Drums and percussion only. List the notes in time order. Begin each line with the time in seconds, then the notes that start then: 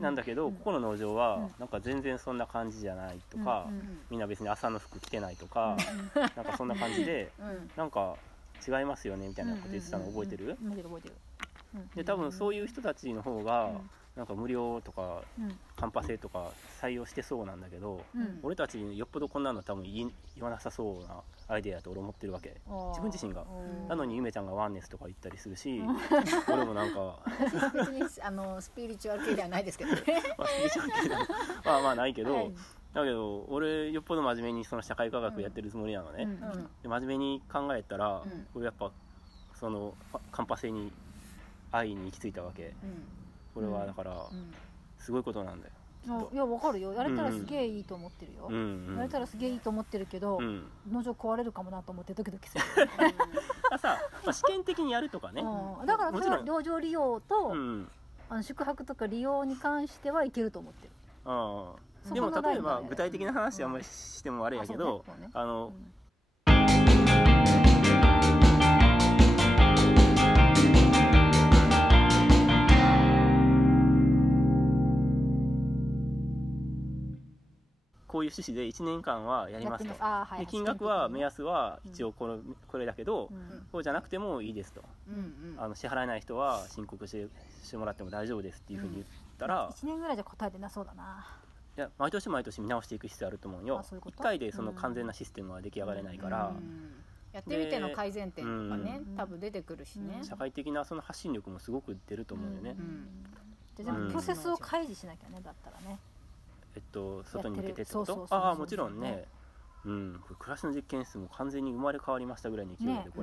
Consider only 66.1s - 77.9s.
66.48 kick
66.68 closed hi-hat
66.87 kick, snare
67.06 closed hi-hat
67.26 kick
67.46 snare, closed hi-hat
67.64 kick, snare
67.84 closed hi-hat
68.03 kick
68.22 closed hi-hat
68.42 kick, snare
68.61 closed hi-hat
68.80 kick
69.00 closed hi-hat
69.19 kick, snare
69.38 closed hi-hat
69.58 kick
69.76 closed hi-hat
69.97 kick, snare
70.16 closed hi-hat
70.35 kick
70.55 snare, closed hi-hat
70.74 kick, snare
70.93 closed hi-hat
71.13 kick
71.33 closed hi-hat
71.52 kick, snare
71.71 closed hi-hat
71.90 kick
72.10 snare, closed hi-hat
72.30 kick, snare
72.49 high tom
72.69 kick, crash